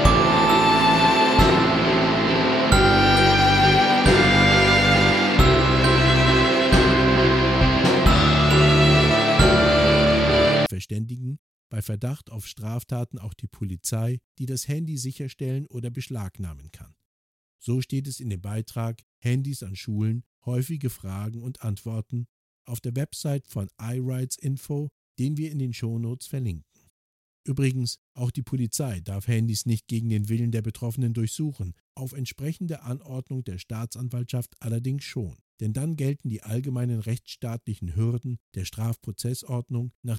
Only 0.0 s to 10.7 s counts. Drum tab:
CC |------------|------------|------------|x-----------|
RD |x-x-x-x-x-x-|x-x-x-x-x-x-|x-x-x-x-x---|--x-x-x-x-x-|
SD |------o-----|------o-----|------o----o|------o-----|
BD |o-----o-----|o-----o-----|o-----o---o-|o-----o-----|